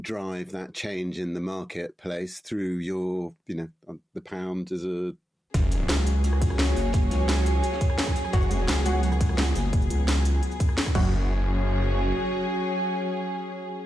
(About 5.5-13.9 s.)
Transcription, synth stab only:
8.33 8.43 F#4 medium
8.33 8.43 C#5 medium
8.33 8.43 F#5 loud
8.86 9.71 F#4 medium
8.86 9.71 C#5 medium
8.86 9.71 F#5 medium
10.95 13.86 F#4 medium
10.95 13.86 C#5 medium
10.95 13.86 F#5 loud

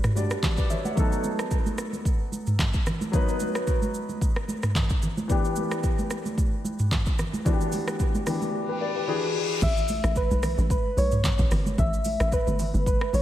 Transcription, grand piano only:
0.00 0.12 G3 medium
0.00 0.13 D4 medium
0.00 0.14 F#4 medium
0.00 0.14 B4 medium
0.15 0.97 G3 medium
0.15 0.97 D4 medium
0.15 0.97 F#4 medium
0.15 0.44 D5 medium
0.58 0.70 B4 medium
0.58 0.70 D5 medium
0.70 0.85 C#5 medium
0.70 0.84 E5 medium
0.85 1.11 D5 medium
0.85 1.11 F#5 medium
0.95 3.09 F#3 medium
0.95 3.09 B3 medium
0.95 3.10 D#4 medium
0.95 3.10 A4 medium
3.12 5.25 F#3 medium
3.12 5.25 B3 medium
3.12 5.26 D#4 medium
3.12 5.27 B4 medium
5.28 7.41 E3 medium
5.28 7.42 B3 medium
5.28 7.42 D4 medium
5.28 7.43 G4 medium
7.45 8.24 E3 medium
7.45 8.25 B3 medium
7.45 8.26 D4 medium
7.45 7.53 F#4 medium
7.53 8.26 G4 medium
8.26 9.06 E3 medium
8.26 9.08 B3 medium
8.26 9.06 D4 medium
8.26 8.54 G4 medium
8.69 8.81 G4 medium
8.69 8.80 B4 medium
8.81 8.94 B4 medium
8.81 8.95 D5 medium
8.96 9.22 G4 medium
8.96 9.22 B4 medium
9.07 9.62 E3 medium
9.07 9.62 D4 medium
9.07 9.62 F#4 medium
9.07 9.63 G#4 medium

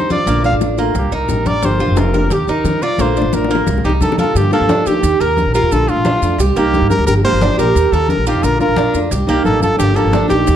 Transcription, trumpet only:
0.12 0.43 D5 loud
0.46 0.55 F5 medium
0.98 1.12 G4 medium
1.14 1.49 A#4 medium
1.47 1.67 D5 loud
1.65 2.01 C5 medium
1.99 2.35 A#4 medium
2.33 2.48 G4 medium
2.49 2.84 A#4 medium
2.83 3.03 D5 loud
3.01 3.36 C5 medium
3.34 3.68 A#4 medium
3.85 3.92 G4 medium
4.02 4.17 A4 loud
4.19 4.38 A4 loud
4.37 4.53 G4 medium
4.53 4.88 A4 loud
4.87 5.22 G4 loud
5.21 5.54 A#4 loud
5.54 5.74 A#4 loud
5.72 5.91 A4 loud
5.90 6.40 F4 loud
6.57 6.88 G4 loud
6.90 7.06 A#4 loud
7.07 7.15 A#4 loud
7.25 7.56 C5 loud
7.59 7.94 A#4 loud
7.92 8.11 A4 loud
8.10 8.27 A#4 loud
8.27 8.45 G4 loud
8.43 8.60 A#4 loud
8.61 8.99 A#4 loud
9.29 9.45 G4 medium
9.45 9.61 A4 loud
9.63 9.78 A4 loud
9.79 9.98 G4 loud
9.96 10.29 A4 loud
10.30 10.55 G4 medium

